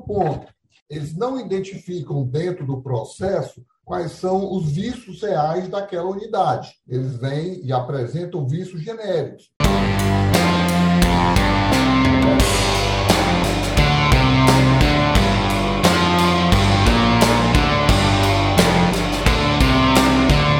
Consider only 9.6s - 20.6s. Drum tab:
CC |----------------|x-x-x-x-x-x-x-x-|x-x-x-x-x-x-x-x-|x-x-x-x-x-x-x-x-|
RD |x-x-x-x-x-x-----|----------------|----------------|----------------|
SD |----o-------o---|----o-oo----o---|----o-------o---|----o-oo----o---|
T2 |--------------o-|----------------|----------------|----------------|
FT |---------------o|----------------|----------------|----------------|
BD |o-------o-o-----|o-------o-o---o-|o-------o-o---o-|o-------o-o---o-|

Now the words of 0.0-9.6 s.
ponto, eles não identificam dentro do processo quais são os vícios reais daquela unidade. Eles vêm e apresentam vícios genéricos.